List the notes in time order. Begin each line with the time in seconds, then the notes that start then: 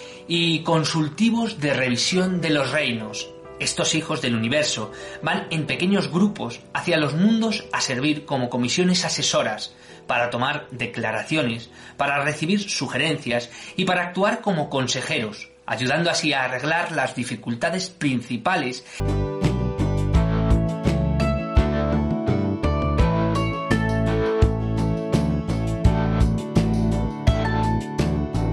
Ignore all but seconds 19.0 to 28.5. Already playing: G1 G3 D4 G4 B4
19.05 G2 D3 G3 D4 G4 B4, closed hi-hat
19.41 B1 G2 D3 G3 D4 G4 B4, snare, closed hi-hat
19.59 D4 G4 B4
19.78 G1 G2 D3 G3 D4 G4 B4, closed hi-hat
19.97 closed hi-hat
20.13 A1 A2 E3 A3 C#4 E4 A4 C#5 E5, kick, closed hi-hat
20.50 A2 E3, kick, closed hi-hat
20.66 A3 C#4 E4 C#5, closed hi-hat
20.83 C#2 A2 E3 A3 C#4 E4 C#5, snare, closed hi-hat
21.20 A2 E3 A3 C#4 E4 C#5 E5, closed hi-hat
21.38 A3 C#4 E4 C#5
21.55 D2 D3 A3 D4 E4 F#4 A4, kick, snare
21.73 E4 F#4 A4
21.92 D3 A3 E4 F#4 A4, high tom
22.11 high tom
22.27 G2 D3 A3 E4 F#4 A4, mid tom
22.44 E4 F#4 A4
22.63 D2 D3 A3 E4 F#4 A4 D5, floor tom
22.82 floor tom
22.98 A1 A2 E3 A3 C#4 E4 A4 B4 C#5 E5, kick, closed hi-hat
23.35 A2 E3 C#5, closed hi-hat, tambourine
23.52 A3 C#4 E4 A4, tambourine
23.70 A1 A2 E3 A3 C#4 E4 A4, snare, closed hi-hat, tambourine
23.89 tambourine
24.06 A2 E3 A3 C#4 E4 A4, closed hi-hat, tambourine
24.24 A3 C#4 E4 A4, tambourine
24.42 A1 A2 E3, kick, closed hi-hat, tambourine
24.60 A3 C#4 E4 A4
24.76 A2 E3 A3 C#4 E4 A4, closed hi-hat, tambourine
24.97 tambourine
25.12 D2 A2 E3 A3 C#4 E4 A4, snare, closed hi-hat, tambourine
25.30 A3 C#4 E4 A4
25.48 A1 A2 E3 A3 C#4 E4 A4, closed hi-hat, tambourine
25.67 closed hi-hat, tambourine
25.84 A1 A2 D3 E3 A3 D4 E4 F#4 A4, kick, closed hi-hat
26.20 A2 D3, kick, closed hi-hat, tambourine
26.38 A3 D4 F#4 A4, closed hi-hat, tambourine
26.55 A1 A2 D3 E3 A3 D4 F#4 A4, snare, closed hi-hat, tambourine
26.74 tambourine
26.91 A2 D3 A3 D4 F#4 A4, closed hi-hat, tambourine
27.10 tambourine
27.27 A1 A2 D3 A3 E5, kick, closed hi-hat, tambourine
27.44 A3 D4 F#4 A4 A5
27.62 A2 D3 A3 D4 F#4 A4, closed hi-hat, tambourine
27.81 closed hi-hat, tambourine
27.98 D2 A2 D3 E3 A3 D4 F#4 A4, snare, closed hi-hat, tambourine
28.15 A3 D4 F#4 A4
28.33 A1 A2 D3 A3 D4 F#4 A4, closed hi-hat, tambourine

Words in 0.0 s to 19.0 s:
y consultivos de revisión de los reinos. Estos hijos del universo van en pequeños grupos hacia los mundos a servir como comisiones asesoras, para tomar declaraciones, para recibir sugerencias y para actuar como consejeros, ayudando así a arreglar las dificultades principales